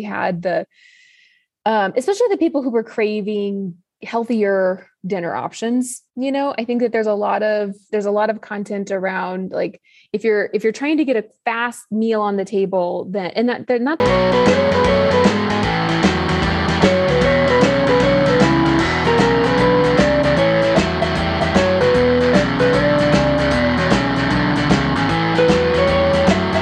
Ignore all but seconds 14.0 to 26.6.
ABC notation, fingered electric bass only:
X:1
M:4/4
L:1/8
Q:"Swing" 1/4=152
K:Emix
V:1 name="Fingered electric bass" clef=bass
B,,,2 F,, F,, F,, F,, G,, G,, | A,,,2 E,, E,, E,, E,, F,, D,, | E,,,2 B,,, B,,, B,,, B,,, C,, C,, | E,,,2 B,,, B,,, B,,, B,,, C,, C,, |
A,,,2 E,, E,, E,, E,, F,, F,,, | E,,,2 B,,, B,,, B,,, B,,, C,, C,, | E,,,2 B,,, B,,, B,,, B,,, C,, G,,, | A,,,2 E,, E,, E,, E,, F,, F,, |]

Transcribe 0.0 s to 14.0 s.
had the um, especially the people who were craving healthier dinner options you know? I think that there's a lot of there's a lot of content around like if you're if you're trying to get a fast meal on the table then and that not